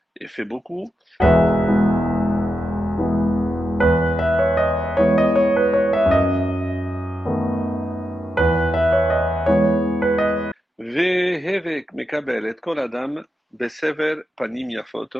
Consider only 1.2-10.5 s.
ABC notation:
X:1
M:6/8
L:1/16
Q:3/8=53
K:E
V:1 name="Grand piano"
[GBe]6 z6 | B2 e c d2 c d c B c e | d8- d2 z2 | B2 e c d2 c3 B d2 |]
V:2 name="Grand piano" clef=bass
[E,,,E,,]2 [E,G,B,]6 [E,G,B,]4 | E,,6 [E,G,B,]6 | F,,6 [D,A,B,]6 | E,,6 [E,G,B,]6 |]